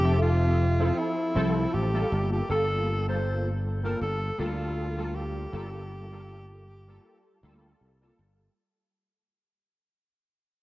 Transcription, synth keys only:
0.03 0.75 F3 medium
0.03 0.75 C4 medium
0.03 0.76 A4 medium
0.03 0.75 E5 medium
0.79 1.31 F3 medium
0.79 1.31 C4 medium
0.79 1.31 E4 medium
0.79 1.32 A4 medium
1.34 1.89 F3 loud
1.34 1.89 C4 medium
1.34 1.89 E4 medium
1.34 1.89 A4 loud
1.93 2.45 G3 medium
1.93 2.45 A#3 medium
1.93 2.45 F4 medium
1.93 2.45 A4 medium
2.48 3.03 G3 medium
2.48 3.03 A#3 medium
2.48 3.03 F4 medium
2.48 3.03 A4 loud
3.07 3.79 G3 medium
3.07 3.79 A#3 medium
3.07 3.79 F4 medium
3.07 3.79 A4 medium
3.83 4.35 G3 medium
3.83 4.35 A#3 medium
3.83 4.35 F4 medium
3.83 4.36 A4 medium
4.38 4.92 G3 medium
4.38 4.93 A#3 medium
4.38 4.93 F4 medium
4.38 4.93 A4 loud
4.97 5.49 G3 medium
4.97 5.49 A#3 medium
4.97 5.49 F4 medium
4.97 5.49 A4 medium
5.52 6.06 G3 medium
5.52 6.07 A#3 medium
5.52 6.07 F4 medium
5.52 6.07 A4 loud
6.11 6.83 G3 medium
6.11 6.83 A#3 medium
6.11 6.83 F4 medium
6.11 6.83 A4 medium
6.87 7.39 G3 medium
6.87 7.39 A#3 medium
6.87 7.39 F4 medium
6.87 7.39 A4 medium
7.43 7.97 G3 loud
7.43 7.97 A#3 medium
7.43 7.97 F4 medium
7.43 7.97 A4 loud
8.01 8.53 G3 medium
8.01 8.53 A#3 medium
8.01 8.53 F4 medium
8.01 8.53 A4 medium

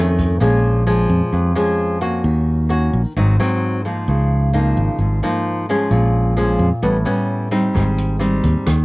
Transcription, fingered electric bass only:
0.00 0.37 F2 medium
0.41 1.06 A#1 medium
1.10 1.20 F2 medium
1.33 1.54 F2 medium
2.24 2.89 D#2 medium
2.94 3.04 A#1 loud
3.17 3.38 G#1 medium
4.08 4.73 C#2 medium
4.77 4.87 G#1 loud
4.98 5.20 G#1 medium
5.91 6.56 A#1 medium
6.59 6.70 F2 medium
6.83 7.04 A1 medium
7.75 8.40 G#1 medium
8.44 8.54 D#2 medium
8.67 8.85 D#2 medium

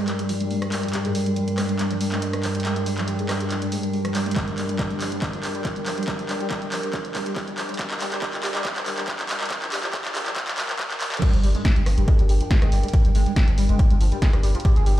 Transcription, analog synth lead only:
0.08 0.10 G3 medium
0.19 0.21 G3 medium
0.29 0.32 F3 medium
0.41 0.44 G3 medium
0.51 0.57 G#3 medium
0.62 0.64 G3 medium
0.72 0.74 G3 medium
0.83 0.85 F3 medium
0.93 0.97 G3 medium
1.05 1.10 G#3 loud
1.15 1.17 G3 medium
1.26 1.28 G3 medium
1.36 1.39 F3 medium
1.48 1.51 G3 medium
1.58 1.64 G#3 loud
1.69 1.71 G3 medium
1.79 1.82 G3 medium
1.91 1.93 F3 medium
2.01 2.05 G3 medium
2.12 2.17 G#3 loud
2.22 2.24 G3 medium
2.33 2.35 G3 medium
2.43 2.46 F3 medium
2.55 2.58 G3 medium
2.65 2.71 G#3 loud
2.76 2.78 G3 medium
2.86 2.89 G3 medium
2.98 3.00 F3 medium
3.08 3.12 G3 medium
3.19 3.24 G#3 loud
3.29 3.32 G3 medium
3.40 3.43 G3 medium
3.51 3.53 F3 medium
3.62 3.65 G3 medium
3.72 3.78 G#3 loud
3.83 3.85 G3 medium
3.93 3.96 G3 medium
4.05 4.07 F3 medium
4.15 4.19 G3 medium
4.26 4.31 G#3 loud
4.36 4.39 G3 medium
4.48 4.50 F3 medium
4.58 4.62 G3 medium
4.69 4.74 G3 loud
4.79 4.82 G3 medium
4.90 4.93 G3 medium
5.01 5.03 F3 medium
5.12 5.15 G3 medium
5.22 5.24 G3 medium
5.33 5.35 F3 medium
5.43 5.47 G3 medium
5.55 5.60 G3 medium
5.65 5.67 G3 medium
5.76 5.78 G3 medium
5.86 5.89 F3 medium
5.98 6.01 G3 medium
6.08 6.10 G3 medium
6.19 6.21 F3 medium
6.29 6.33 G3 medium
6.40 6.46 G3 loud
6.50 6.53 G3 medium
6.62 6.64 G3 medium
6.72 6.74 F3 medium
6.83 6.87 G3 medium
6.93 6.96 G3 medium
7.05 7.07 F3 medium
7.15 7.19 G3 medium
7.26 7.31 G3 loud
7.36 7.39 G3 medium
7.48 7.50 G3 medium
7.58 7.60 F3 medium
7.69 7.73 G3 medium
7.79 7.82 G3 medium
7.90 7.93 F3 medium
8.01 8.05 G3 medium
8.12 8.17 G3 loud
8.22 8.24 G3 medium
8.33 8.35 F3 medium
8.43 8.47 G3 medium
8.55 8.60 G3 loud
8.65 8.67 G3 medium
8.76 8.78 F3 medium
8.86 8.90 G3 medium
8.98 9.03 G3 loud
9.08 9.10 G3 medium
9.19 9.21 F3 medium
9.29 9.33 G3 medium
9.40 9.46 G3 loud
9.51 9.53 G3 medium
9.62 9.64 F3 medium
9.72 9.74 G3 medium
9.83 9.85 F3 medium
9.93 9.96 G3 medium
10.05 10.07 F3 medium
10.15 10.17 G3 medium
10.26 10.28 F3 medium
10.36 10.39 G3 medium
10.48 10.50 F3 medium
10.58 10.60 G3 medium
10.69 10.71 F3 medium
10.79 10.82 G3 medium
10.90 10.93 F3 medium
11.01 11.03 G3 medium
11.12 11.14 F3 medium
11.22 11.24 G3 medium
11.33 11.35 F3 medium
11.43 11.47 G3 medium
11.55 11.60 G#3 loud
11.65 11.67 G3 medium
11.76 11.78 G3 medium
11.86 11.89 F3 medium
11.98 12.01 G3 medium
12.08 12.14 G#3 loud
12.19 12.21 G3 medium
12.29 12.32 G3 medium
12.40 12.43 F3 medium
12.51 12.55 G3 medium
12.62 12.67 G#3 loud
12.72 12.74 G3 medium
12.83 12.85 G3 medium
12.93 12.96 F3 medium
13.05 13.08 G3 medium
13.15 13.21 G#3 loud
13.26 13.28 G3 medium
13.36 13.39 G3 medium
13.48 13.50 F3 medium
13.58 13.62 G3 medium
13.69 13.74 G#3 loud
13.79 13.82 G3 medium
13.91 13.93 G3 medium
14.01 14.03 F3 medium
14.12 14.15 G3 medium
14.22 14.28 G#3 loud
14.33 14.35 G3 medium
14.43 14.46 G3 medium
14.55 14.57 F3 medium
14.65 14.69 G3 medium
14.76 14.82 G#3 loud
14.86 14.89 G3 medium

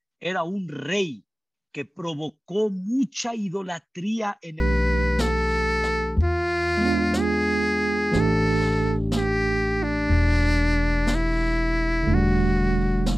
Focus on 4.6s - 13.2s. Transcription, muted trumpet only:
4.60 5.22 B4 medium
5.21 6.17 A4 medium
6.23 7.22 F4 medium
7.20 8.22 G#4 medium
8.20 8.97 A4 medium
9.17 9.85 G4 medium
9.83 11.16 D4 medium
11.15 12.16 E4 medium
12.14 13.09 F#4 medium

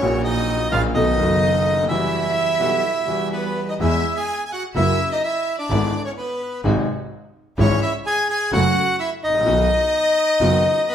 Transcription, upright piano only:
0.00 0.69 A#1 medium
0.00 0.69 A#2 medium
0.00 0.68 C#3 medium
0.00 0.68 F#3 medium
0.00 0.69 A#3 medium
0.04 0.70 F#4 medium
0.72 0.91 A#1 medium
0.72 0.91 A#2 medium
0.72 0.91 C#3 medium
0.72 0.91 F#3 medium
0.72 0.91 A#3 medium
0.72 0.92 F#4 medium
0.95 1.15 B1 medium
0.95 1.15 B2 medium
0.95 1.15 D#3 medium
0.95 1.15 A3 medium
0.95 1.15 B3 medium
0.95 1.15 F#4 medium
1.17 1.86 F#1 medium
1.17 1.86 F#2 medium
1.17 1.85 D#3 medium
1.17 1.85 A3 medium
1.17 1.86 B3 medium
1.17 1.87 F#4 medium
1.72 1.77 C#2 soft
1.77 1.83 D2 medium
1.83 1.89 D#2 medium
1.87 2.56 E2 medium
1.87 2.56 E3 medium
1.87 2.56 G3 medium
1.87 2.57 B3 medium
1.87 2.57 F#4 medium
2.59 2.80 B1 medium
2.59 2.80 B2 medium
2.59 2.80 E3 medium
2.59 2.80 G3 medium
2.59 2.80 B3 medium
2.59 2.80 F#4 medium
3.06 3.77 E2 medium
3.06 3.07 E3 medium
3.06 3.77 E3 medium
3.06 3.76 G3 soft
3.06 3.77 B3 soft
3.10 3.78 F#4 medium
3.80 4.00 E2 medium
3.80 4.00 E3 medium
3.80 4.00 G#3 medium
3.80 4.00 B3 medium
3.80 4.00 G#4 medium
4.76 4.96 F#2 medium
4.76 4.96 C#3 medium
4.76 4.96 F#3 medium
4.76 4.96 A#3 medium
4.76 4.96 E4 medium
5.70 5.90 G#1 medium
5.70 5.90 G#2 medium
5.70 5.90 D3 medium
5.70 5.90 G#3 medium
5.70 5.90 B3 medium
5.70 5.90 E4 medium
6.64 6.84 G#1 medium
6.64 6.84 G#2 medium
6.64 6.84 C3 medium
6.64 6.84 F#3 medium
6.64 6.84 G#3 medium
6.64 6.84 D#4 medium
7.58 7.78 G#1 medium
7.58 7.78 G#2 medium
7.58 7.78 C#3 medium
7.58 7.78 E3 medium
7.58 7.78 G#3 medium
7.58 7.78 E4 medium
8.52 8.72 F#2 medium
8.52 8.72 C#3 medium
8.52 8.72 F#3 medium
8.52 8.72 A3 medium
8.52 8.72 F#4 medium
9.29 9.35 G#1 soft
9.35 9.41 A1 medium
9.41 9.47 A#1 medium
9.46 9.66 B1 medium
9.46 9.66 B2 medium
9.46 9.66 D#3 medium
9.46 9.66 F#3 medium
9.46 9.66 B3 medium
9.46 9.66 F#4 medium
10.40 10.61 F#1 medium
10.40 10.61 F#2 medium
10.40 10.61 D#3 medium
10.40 10.61 F#3 medium
10.40 10.61 B3 medium
10.40 10.61 F#4 medium

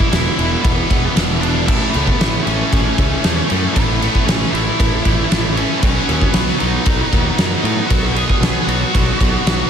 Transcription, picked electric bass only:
0.12 0.28 E1 medium
0.38 0.54 E1 medium
0.65 0.80 E1 medium
0.90 1.06 E1 medium
1.16 1.68 E1 loud
1.68 1.83 A1 medium
1.95 2.10 C#2 loud
2.20 2.36 A1 medium
2.46 2.62 A1 medium
2.73 2.88 A1 medium
2.98 3.14 C#2 medium
3.25 3.40 E2 medium
3.51 3.66 F#2 medium
3.76 4.07 A1 medium
4.27 4.43 A1 medium
4.52 4.68 A1 medium
4.80 4.95 A1 medium
5.06 5.21 A1 medium
5.32 5.63 A1 medium
5.83 5.98 B1 medium
6.09 6.24 D#2 medium
6.35 6.50 B1 medium
6.61 6.77 B1 medium
6.86 7.02 B1 medium
7.13 7.28 D#2 medium
7.39 7.54 F#2 medium
7.63 7.79 A2 medium
7.91 8.22 B1 medium
8.41 8.57 B1 medium
8.67 8.83 B1 medium
8.95 9.10 B1 medium
9.21 9.36 B1 medium
9.46 9.62 B1 medium

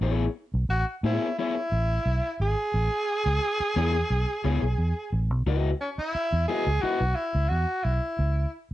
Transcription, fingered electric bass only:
0.01 0.27 A1 loud
0.54 0.66 B1 loud
0.69 0.83 A1 loud
1.03 1.17 A2 medium
1.72 1.97 A1 medium
2.06 2.19 B1 medium
2.40 2.53 G#1 medium
2.74 2.88 A1 loud
3.26 3.38 C#2 medium
3.60 muted fingered electric bass stroke soft
3.76 4.02 E2 medium
4.10 4.24 B1 loud
4.45 4.58 C#2 medium
4.62 4.74 B1 medium
4.78 4.92 E2 medium
5.12 5.30 A1 medium
5.30 5.43 B1 loud
5.46 5.72 C#2 loud
5.98 muted fingered electric bass stroke soft
6.15 muted fingered electric bass stroke soft
6.33 6.45 E2 medium
6.67 6.79 C#2 medium
6.83 muted fingered electric bass stroke soft
7.01 7.13 B1 medium
7.35 7.47 C#2 loud
7.51 7.64 E2 medium
7.85 7.99 B1 medium
8.19 8.44 C#2 loud

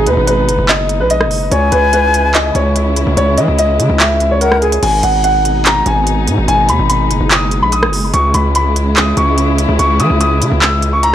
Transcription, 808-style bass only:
0.07 0.17 D#2 loud
0.17 0.50 G#1 loud
0.48 0.58 F#1 loud
0.58 1.01 F#1 loud
1.00 1.27 A#1 loud
1.26 1.50 F#1 loud
1.52 1.71 C#2 loud
1.72 2.52 C#2 loud
2.55 3.05 C#2 loud
3.07 3.17 C#2 loud
3.17 3.39 C#2 loud
3.38 3.48 E3 loud
3.48 3.81 C#2 loud
3.79 3.89 C#3 loud
3.90 4.79 C#2 loud
4.83 5.03 G#1 loud
5.04 5.83 G#1 loud
5.86 6.29 G#1 loud
6.27 6.37 G#2 loud
6.38 6.48 G#1 loud
6.48 6.70 G#1 loud
6.69 6.79 D#2 loud
6.79 7.12 G#1 loud
7.10 7.20 F#1 loud
7.21 7.64 F#1 loud
7.62 7.89 A#1 loud
7.88 8.12 F#1 loud
8.14 8.34 C#2 loud
8.34 9.14 C#2 loud
9.17 9.67 C#2 loud
9.69 9.79 C#2 loud
9.79 10.01 C#2 loud
10.00 10.09 E3 loud
10.10 10.43 C#2 loud
10.41 10.51 C#3 loud
10.52 11.15 C#2 loud

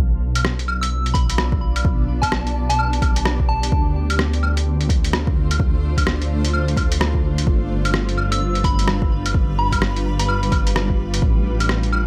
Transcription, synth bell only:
0.81 1.06 E6 medium
1.14 1.39 B5 medium
2.22 2.47 A5 medium
2.69 2.94 A5 medium
3.49 3.78 A5 medium
8.32 8.56 E6 medium
8.65 8.89 B5 medium
9.59 9.83 B5 medium
10.19 10.52 B5 medium

